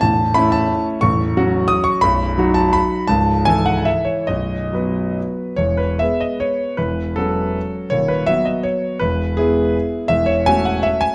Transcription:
<<
  \new Staff \with { instrumentName = "Grand piano" } { \time 3/4 \key a \major \tempo 4 = 166 a''4 b''8 a''4 r8 | \key e \major cis'''2 dis'''8 cis'''8 | b''4. a''8 b''4 | a''4 gis''8 fis''8 e''8 cis''8 |
dis''2 r4 | cis''8 b'8 e''8 dis''8 cis''4 | b'4 a'2 | cis''8 b'8 e''8 dis''8 cis''4 |
b'4 gis'2 | e''8 cis''8 gis''8 fis''8 e''8 gis''8 | }
  \new Staff \with { instrumentName = "Grand piano" } { \clef bass \time 3/4 \key a \major <a,,, a,,>4 <a cis' e'>2 | \key e \major <a,,, a,,>4 <fis cis' fis'>2 | <b,,, b,,>4 <fis dis' fis'>2 | <cis,, cis,>4 <e e' a'>2 |
<b,,, b,,>4 <fis b b'>2 | <e,, e,>4 <gis b b'>2 | <e,, e,>4 <fis cis' fis'>2 | <dis,, dis,>4 <fis b fis'>2 |
<e,, e,>4 <gis b e'>2 | <e,, e,>4 <a cis' fis'>2 | }
>>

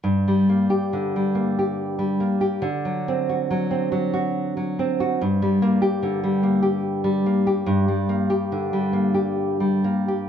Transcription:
\new Staff \with { instrumentName = "Nylon-string guitar" } { \time 3/4 \key g \minor \tempo 4 = 71 g,16 g16 bes16 g'16 d16 g16 bes16 g'8 g16 bes16 g'16 | d16 fis16 c'16 fis'16 fis16 c'16 fis16 fis'8 fis16 c'16 fis'16 | g,16 g16 bes16 g'16 d16 g16 bes16 g'8 g16 bes16 g'16 | g,16 g16 bes16 g'16 d16 g16 bes16 g'8 g16 bes16 g'16 | }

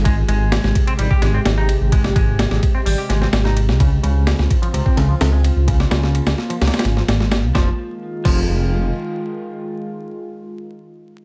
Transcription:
<<
  \new Staff \with { instrumentName = "Ambient pad" } { \time 4/4 \key f \minor \tempo 4 = 128 << { <c g'>1~ | <c g'>1 | f'1~ | f'1 |
<ees aes f'>1~ | <ees aes f'>1 | } \\ { aes1~ | aes1 | c'1 | bes1 |
r1 | r1 | } >> }
  \new Staff \with { instrumentName = "Clean electric guitar" } { \clef bass \time 4/4 \key f \minor aes16 r16 aes4 r16 c'16 g16 g'16 aes16 c'16 r16 ees'16 r8 | aes16 r16 aes4 r16 c'16 g16 g'16 aes16 c'16 r16 ees'16 r8 | des16 r16 des4 r16 f16 c16 c'16 des16 f16 r16 aes16 r8 | des16 r16 des4 r16 f16 c16 c'16 des16 f16 r16 aes16 r8 |
f16 r4 r16 f16 r2 r16 | r1 | }
  \new Staff \with { instrumentName = "Detuned saw bass" } { \clef bass \time 4/4 \key f \minor aes,,8 aes,,8. aes,,16 r8 aes,,16 r16 aes,,16 r16 aes,,8. aes,,16~ | aes,,8 aes,,8. aes,,16 r8 aes,,16 r16 aes,,16 r16 aes,,8. des,16~ | des,8 des,8. des,16 r8 des,16 r16 des,16 r16 des,8. des,16~ | des,8 des,8. des,16 r8 des,16 r16 aes,,16 r16 aes,,8. des,16 |
f,,16 r4 r16 f,,4. r4 | r1 | }
  \new DrumStaff \with { instrumentName = "Drums" } \drummode { \time 4/4 <bd cymr>8 cymr8 <cymr sn>16 sn16 <bd cymr>16 cymr16 cymr16 bd16 <cymr sn>8 <cymr sn>8 cymr8 | <bd cymr>16 sn16 <bd cymr>8 <cymr sn>16 sn16 <bd cymr>8 hho8 <cymr sn>16 sn16 <cymr sn>16 sn16 cymr16 sn16 | <bd cymr>8 cymr8 <cymr sn>16 sn16 <bd cymr>16 cymr16 cymr16 bd16 <cymr sn>8 <cymr sn>8 cymr8 | <bd cymr>16 sn16 <cymr sn>16 sn16 cymr16 <cymr sn>16 sn16 cymr16 <cymr sn>32 <cymr sn>32 <cymr sn>32 <cymr sn>32 <cymr sn>16 sn16 <cymr sn>16 sn16 <cymr sn>8 |
<bd sn>4 r8 <cymc bd>8 r4 r4 | r4 r4 r4 r4 | }
>>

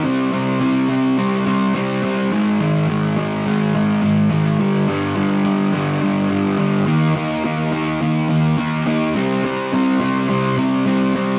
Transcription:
\new Staff \with { instrumentName = "Distorted electric guitar" } { \clef bass \time 4/4 \key c \minor \tempo 4 = 105 <c g c'>8 <c g c'>8 <c g c'>8 <c g c'>8 <c g c'>8 <c g c'>8 <c g c'>8 <c g c'>8 | <aes, ees aes>8 <aes, ees aes>8 <aes, ees aes>8 <aes, ees aes>8 <aes, ees aes>8 <aes, ees aes>8 <aes, ees aes>8 <aes, ees aes>8 | <g, d g>8 <g, d g>8 <g, d g>8 <g, d g>8 <g, d g>8 <g, d g>8 <g, d g>8 <g, d g>8 | <ees bes ees'>8 <ees bes ees'>8 <ees bes ees'>8 <ees bes ees'>8 <ees bes ees'>8 <ees bes ees'>8 <ees bes ees'>8 <ees bes ees'>8 |
<c g c'>8 <c g c'>8 <c g c'>8 <c g c'>8 <c g c'>8 <c g c'>8 <c g c'>8 <c g c'>8 | }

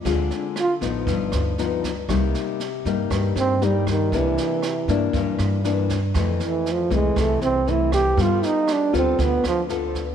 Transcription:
<<
  \new Staff \with { instrumentName = "Grand piano" } { \time 4/4 \key g \minor \tempo 4 = 118 <bes'' d'''>8. r2. r16 | r1 | r1 | r1 |
r1 | }
  \new Staff \with { instrumentName = "Trombone" } { \time 4/4 \key g \minor r8 d'8 f'8 r2 r8 | r2 r8 c'8 g8 ees8 | e2 r2 | r8 e8 f8 aes8 a8 c'8 e'8 g'8 |
f'8 ees'8 d'8 c'8 b8 f8 r4 | }
  \new Staff \with { instrumentName = "Nylon-string guitar" } { \time 4/4 \key g \minor << { <aes c' f'>4 r8 <f b ees'>4. <f b ees'>8 r8 | <g bes ees'>4 r8 <g bes ees'>4. <g bes ees'>4 | <e bes d'>4 r8 <e bes d'>4. <e bes d'>8 r8 | <e a c'>4. <e a c'>4. <e a c'>4 |
<b f' a'>4. <b f' a'>4. <b f' a'>8 r8 | } \\ { d2 g,2 | c2 g,2 | c2 g,2 | f,2 c2 |
g2 d2 | } >> }
  \new Staff \with { instrumentName = "Upright bass" } { \clef bass \time 4/4 \key g \minor d,8 r4 a,,8 g,,8 d,4. | c,8 r4 g,8 g,8 g,4. | c,8 r4 g,8 g,8 g,4. | f,8 r4 c,8 c,8 c,4. |
g,8 r4 d,8 d,8 d,4. | }
  \new DrumStaff \with { instrumentName = "Drums" } \drummode { \time 4/4 <bd sn>8 sn8 <ss sn>8 <bd sn>8 <bd sn>8 <ss sn>8 sn8 <bd sn>8 | <bd ss sn>8 sn8 sn8 <bd sn>8 <bd ss sn>8 sn8 sn8 <bd ss sn>8 | <bd sn>8 sn8 <ss sn>8 <bd sn>8 <bd sn>8 <ss sn>8 sn8 <bd sn>8 | <bd ss sn>8 sn8 sn8 <bd sn>8 <bd ss sn>8 sn8 sn8 <bd ss sn>8 |
<bd sn>8 sn8 <ss sn>8 <bd sn>8 <bd sn>8 <ss sn>8 sn8 <bd sn>8 | }
>>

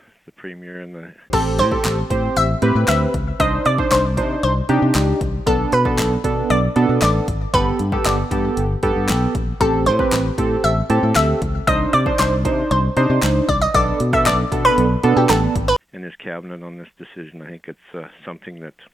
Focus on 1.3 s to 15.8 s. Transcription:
<<
  \new Staff \with { instrumentName = "Synth pluck" } { \time 4/4 \key a \dorian \tempo 4 = 116 a'8 c''4. e''4 e''4 | ees''8 d''8 c''4 c''4 r4 | a'8 b'4. d''4 d''4 | b'4 d''4 r2 |
a'8 c''4. e''4 e''4 | ees''8 d''8 c''4 c''4 r8 d''16 ees''16 | d''8. e''16 d''8. b'4 g'16 a'8. b'16 | }
  \new Staff \with { instrumentName = "Synth keys" } { \time 4/4 \key a \dorian <c' g' a'>8 r16 <c' g' a'>8 r16 <c' g' c''>8. r16 <c' g' b'>4 r8 | <d' ees' c''>8 r16 <d' ees' c''>8 r16 <d' ees' c''>8. r16 <d' ees' g'>4 r8 | <b d' a'>8 r16 <b d' a'>8 r16 <b d' a'>8. r16 <b d' a'>4 r8 | <b g' a'>8 r16 <b g' a'>8 r16 <b g' a'>8. r16 <b g' a'>4 r8 |
<c' g' a'>8 r16 <c' g' b'>8 r16 <c' g' a'>8. r16 <c' g' a'>4 r8 | <d' ees' c''>8 r16 <d' ees' c''>8 r16 <d' ees' c''>8. r16 <d' ees' c''>4 r8 | <b d' a'>8 r16 <b d' a'>8 r16 <b d' a'>8. r16 <b d' a'>4 r8 | }
  \new Staff \with { instrumentName = "Fingered electric bass" } { \clef bass \time 4/4 \key a \dorian a,,8 a,8 a,,8 a,8 a,,8 a,16 a,16 d,8 cis,8 | c,8 c8 c,8 c8 c,8 c16 c16 cis,8 c,8 | b,,8 b,8 b,,8 b,8 b,,8 b,16 b,16 a,,8 aes,,8 | g,,8 g,8 g,,8 g,8 g,,8 g,16 g,16 b,,8 bes,,8 |
a,,8 a,8 a,,8 a,8 a,,8 a,16 a,16 d,8 cis,8 | c,8 c8 c,8 c8 c,8 c16 c16 cis,8 c,8 | b,,8 b,8 b,,8 b,8 b,,8 b,16 b,16 a,,8 aes,,8 | }
  \new DrumStaff \with { instrumentName = "Drums" } \drummode { \time 4/4 <cymc hh bd>8 hh16 bd16 <hc hh sn>8 <hh bd>8 hh8 hh8 <hc hh sn>8 <hh bd>8 | <hh bd>8 hh16 bd16 <hc hh sn>8 <hh bd>8 hh8 hh8 <hc hh sn>8 <hh bd>8 | <hh bd>8 hh16 bd16 <hc hh sn>8 <hh bd>8 hh8 hh8 <hc hh sn>8 <hh bd>8 | <hh bd>8 hh16 bd16 <hc hh sn>8 <hh bd>8 hh8 <hh bd>8 <hc hh sn>8 <hh bd>8 |
<hh bd>8 hh16 bd16 <hc hh sn>8 <hh bd>8 hh8 hh8 <hc hh sn>8 <hh bd>8 | <hh bd>8 hh16 bd16 <hc hh sn>8 <hh bd>8 hh8 hh8 <hc hh sn>8 <hh bd>8 | <hh bd>8 hh16 bd16 <hc hh sn>8 <hh bd>8 hh8 hh8 <hc hh sn>8 <hh bd>8 | }
>>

